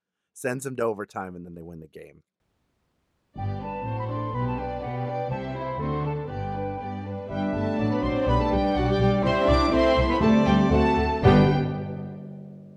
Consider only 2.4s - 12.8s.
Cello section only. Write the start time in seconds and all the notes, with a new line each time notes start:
3.37 G2
3.85 A2
4.35 B2
4.82 B2
5.30 C3
5.78 D3
6.28 G2
6.78 G2
7.29 G3
7.54 A3
7.90 B3
8.02 C4
8.27 B3
8.39 A3
8.51 G3
8.75 F#3
8.87 G3
8.98 G3
9.23 C4
9.46 D4
9.71 C4
10.09 B3
10.20 A3
10.46 G3
10.72 A3
11.25 G3